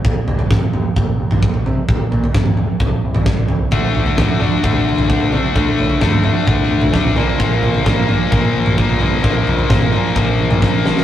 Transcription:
<<
  \new Staff \with { instrumentName = "Steel-string acoustic guitar" } { \time 4/4 \key bes \major \tempo 4 = 130 r1 | r1 | <d f a d'>8 <f a d'>8 <d f a d'>8 <f a d'>4. <d f a d'>8 <f a d'>8 | <d f a d'>8 <f a d'>8 <d f a d'>8 <f a d'>4. <d f a d'>8 <bes, f bes d'>8 |
<bes, f bes d'>8 <f bes d'>8 <bes, f bes d'>8 <f bes d'>4. <bes, f bes d'>8 <f bes d'>8 | <bes, f bes d'>8 <f bes d'>8 <bes, f bes d'>8 <f bes d'>4. <bes, f bes d'>8 <f bes d'>8 | }
  \new Staff \with { instrumentName = "Distorted electric guitar" } { \clef bass \time 4/4 \key bes \major r1 | r1 | <d a d'>4 <d a d'>8 <d a d'>8 <d a d'>4 <d a d'>8 <d a d'>8 | <d a d'>4 <d a d'>8 <d a d'>8 <d a d'>4 <d a d'>8 <bes, f bes>8 |
<bes, f bes>4 <bes, f bes>8 <bes, f bes>8 <bes, f bes>4 <bes, f bes>8 <bes, f bes>8 | <bes, f bes>4 <bes, f bes>8 <bes, f bes>8 <bes, f bes>4 <bes, f bes>8 <bes, f bes>8 | }
  \new Staff \with { instrumentName = "Picked electric bass" } { \clef bass \time 4/4 \key bes \major ees,8 ees,8 ees,8 ees,8 ees,8 ees,8 ees,8 c8 | ees,8 bes,8 ees,4 c,8 c,8 aes,,8 c,8 | d,8 d,8 d,8 d,8 d,8 d,8 d,8 c8 | d,8 a,8 d,4 d,8 d,8 d,8 bes,,8 |
bes,,8 bes,,8 bes,,8 bes,,8 bes,,8 bes,,8 bes,,8 g,8 | bes,,8 f,8 bes,,4 bes,,8 bes,,8 bes,,8 g,,8 | }
  \new DrumStaff \with { instrumentName = "Drums" } \drummode { \time 4/4 <bd tomfh>8 tomfh16 tomfh16 <bd sn toml>8 toml8 <bd tomfh>8. <tomfh toml>16 bd16 tomfh16 tomfh8 | <bd tomfh>8 tomfh16 tomfh16 <bd sn toml>16 toml16 toml8 <bd tomfh>8. <tomfh toml>16 <bd sn>16 tomfh16 tomfh8 | <bd tomfh>8 tomfh16 tomfh16 <bd sn toml>8 toml8 <bd tomfh>8. <tomfh toml>16 bd16 tomfh16 tomfh8 | <bd tomfh>8 tomfh16 tomfh16 <bd sn toml>16 toml16 toml8 <bd tomfh>8. <tomfh toml>16 <bd sn>16 tomfh16 tomfh8 |
<bd tomfh>8 tomfh16 tomfh16 <bd sn toml>8 toml8 <bd tomfh>8. <tomfh toml>16 bd16 tomfh16 tomfh8 | <bd tomfh>8 tomfh16 tomfh16 <bd sn toml>16 toml16 toml8 <bd tomfh>8. <tomfh toml>16 <bd sn>8 sn16 sn16 | }
>>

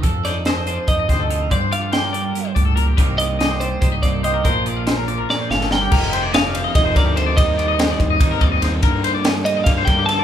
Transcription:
<<
  \new Staff \with { instrumentName = "Clean electric guitar" } { \time 7/8 \key f \mixolydian \tempo 4 = 143 r8 d''8 c''8 c''8 ees''4. | d''8 f''8 g''4. r4 | r8 ees''4 c''8 c''8 d''8 ees''8 | bes'2 d''8 f''8 g''8~ |
g''4 f''4 ees''8 d''8 c''8 | ees''2. r8 | r4. ees''8 f''8 g''8 a''8 | }
  \new Staff \with { instrumentName = "Clean electric guitar" } { \time 7/8 \key f \mixolydian a'8 c''16 a'16 ees''16 c''16 d''16 c''8 ees''16 c''16 a'16 c''16 bes'16 | c''8 d''16 f''16 c''16 bes'16 d''16 bes'8 c''16 d''16 a'16 bes'16 g'16 | bes'8 d''16 bes'16 ees''16 c''16 d''16 c''8 ees''16 c''16 a'16 c''16 bes'16 | c''8 d''16 f''16 c''16 bes'16 d''16 bes'8 c''16 d''16 a'16 bes'16 g'16 |
bes'8 c''16 d''16 ees''16 d''16 c''16 ees''8 c''16 bes'16 g'16 a'16 d''16 | ees''8 d''16 ees''16 c''16 d''16 c''16 ees''8 bes'16 d''16 ees''16 c''16 a'16 | bes'8 c''16 d''16 ees''16 d''16 c''16 d''8 c''16 bes'16 g'16 a'16 d''16 | }
  \new Staff \with { instrumentName = "Clean electric guitar" } { \time 7/8 \key f \mixolydian << { a'8 ees'8 a'4 ees'8 c'8 a'8 | f'16 g'16 f'8 g'2~ g'8 | <g bes ees' g'>8 ees'8 g'4 ees'8 bes8 g'8 | <f d' f'>8 f'8 f'2~ f'8 |
r2. r8 | r2. r8 | r2. r8 | } \\ { <f, f>4. f4 c4 | g,4. g8 g,8 a,8 bes,8 | c4. g4 g,4 | bes,4. f8 bes,8 a,8 g,8 |
r2. r8 | r2. r8 | r2. r8 | } >> }
  \new Staff \with { instrumentName = "Overdriven electric guitar" } { \clef bass \time 7/8 \key f \mixolydian r2. r8 | r2. r8 | r2. r8 | r2. r8 |
<f, c ees a ees'>2 <f, c ees a ees'>4. | <ees g c' ees'>2 <ees g c' ees'>4. | <g, d g bes d'>2 <g, d g bes d'>4. | }
  \new Staff \with { instrumentName = "Fingered electric bass" } { \clef bass \time 7/8 \key f \mixolydian f,2 f,8 d,4 | g,2 r8 des,4 | c,2 c,8 c,4 | bes,,2 r8 g,,4 |
f,,2 f,,8 d,4 | ees,4. ees,8 ees16 r16 ees,8 ees,8 | g,2 g,8 g,4 | }
  \new DrumStaff \with { instrumentName = "Drums" } \drummode { \time 7/8 <hh bd>8 <hh sn>8 <hh sn>8 hh8 <hh bd>8 <hh bd sn>8 hh8 | <hh bd>8 hh8 <hh sn>8 hh8 hh8 <hh bd>8 hh8 | <hh bd>8 hh8 <hh sn>8 hh8 <hh bd>8 <hh bd>8 hh8 | <hh bd>8 hh8 <hh sn>8 hh8 sn8 sn16 sn16 sn8 |
<cymc bd>8 cymr8 <cymr sn>8 cymr8 <bd cymr sn>8 <bd cymr sn>8 cymr8 | <bd cymr>8 cymr8 <cymr sn>8 <bd cymr>8 <bd cymr>8 <bd cymr>8 <cymr sn>8 | <bd cymr>8 cymr8 <cymr sn>8 cymr8 <bd cymr sn>8 <bd cymr>8 <cymr sn>8 | }
>>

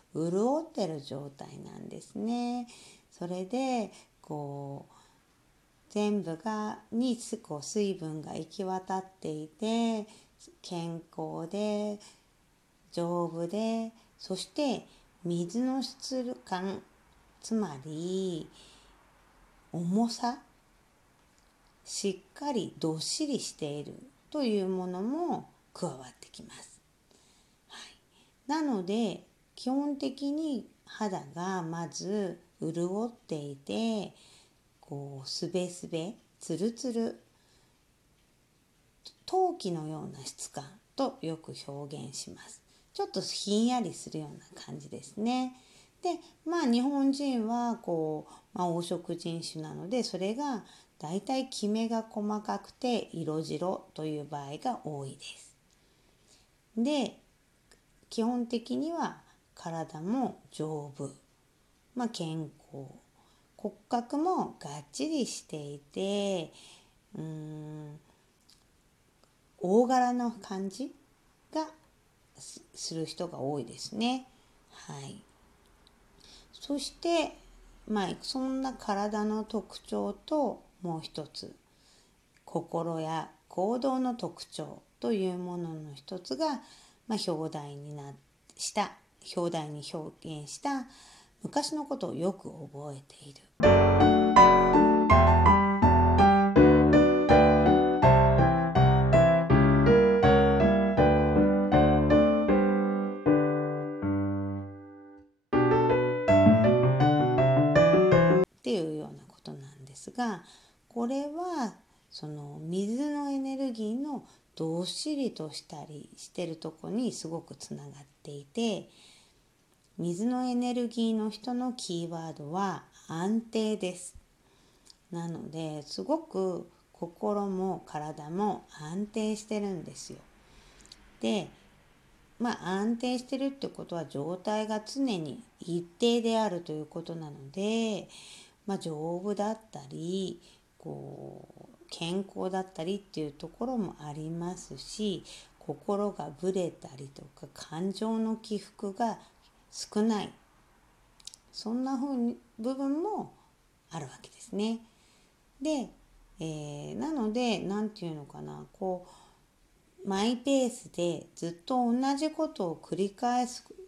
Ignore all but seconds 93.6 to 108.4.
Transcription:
<<
  \new Staff \with { instrumentName = "Grand piano" } { \time 4/4 \key g \major \tempo 4 = 81 << { <fis' a' d''>8 fis''8 <d'' fis'' b''>8 a''8 <e'' g'' c'''>16 a''16 b''8 a''8 g''8 | <d' fis' b'>8 d''8 <b' d'' g''>8 fis''8 <c'' e'' a''>8 g''8 fis''8 e''8 | <cis' e' g'>8 ais'8 <ais' cis'' fis''>8 e''8 <b' d'' g''>4 <c'' d'' fis''>8 d''8 | <g' c''>4 <d' g' b'>2~ <d' g' b'>8 r8 |
g'16 a'16 b'8 e''8 d''8 fis''8 e''8 d''8 c''8 | } \\ { r1 | r1 | r1 | r1 |
d'2 d'2 | } >> }
  \new Staff \with { instrumentName = "Grand piano" } { \clef bass \time 4/4 \key g \major <fis,, fis,>8 <fis a d'>8 <fis,, fis,>8 <fis a d'>8 <e,, e,>8 <g g'>8 <e,, e,>8 <g g'>8 | <d, d>8 <fis b d'>8 <d, d>8 <fis b d'>8 <c, c>8 <e c' e'>8 <c, c>8 <e c' e'>8 | <cis, cis>8 <g ais e'>8 <cis, cis>8 <g ais e'>8 <d, d>8 <g b d'>8 <d, d>8 <a c' d'>8 | <g b d'>4 d4 g,4 r4 |
b,4 g,16 a,16 b,16 c16 d16 b,16 c16 d16 e16 fis16 e16 fis16 | }
>>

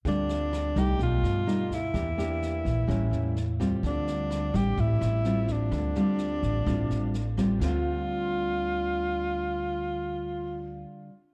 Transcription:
<<
  \new Staff \with { instrumentName = "Tenor saxophone" } { \time 4/4 \key d \minor \tempo 4 = 127 d'4. g'8 f'4. e'8~ | e'2.~ e'8 r8 | d'4. g'8 e'4. d'8~ | d'2.~ d'8 r8 |
f'1~ | f'1 | }
  \new Staff \with { instrumentName = "Nylon-string guitar" } { \time 4/4 \key d \minor << { <g c' f'>4. <g a ees'>4. <g a dis'>8 r8 | <bes d' g'>8 <bes d' g'>4. <g bes cis'>4 r8 <g c' f'>8~ | <g c' f'>4. <g c'>4. <g c' f'>4~ | <g c' f'>8 <g c' f'>4. <g c' f'>4 r8 <g c' f'>8~ |
<g c' f'>4 r2. | r1 | } \\ { d2 b,2 | e2 a,2 | d2 a,2 | d2 a,2 |
<d g c' f'>1~ | <d g c' f'>1 | } >> }
  \new Staff \with { instrumentName = "Upright bass" } { \clef bass \time 4/4 \key d \minor d,4. c,8 b,,8 g,4. | e,4. bes,,8 a,,8 e,4. | d,4. a,,8 a,,8 a,,4. | d,4. a,,8 a,,8 a,,4. |
d,1~ | d,1 | }
  \new DrumStaff \with { instrumentName = "Drums" } \drummode { \time 4/4 <bd sn>8 sn8 <ss sn>8 <bd sn>8 <bd sn>8 <ss sn>8 sn8 <bd sn>8 | <bd ss sn>8 sn8 sn8 <bd sn>8 <bd ss sn>8 sn8 sn8 <bd ss sn>8 | <bd sn>8 sn8 <ss sn>8 <bd sn>8 <bd sn>8 <ss sn>8 sn8 <bd sn>8 | <bd ss sn>8 sn8 sn8 <bd sn>8 <bd ss sn>8 sn8 sn8 <bd ss sn>8 |
sn4 r4 r4 r4 | r4 r4 r4 r4 | }
>>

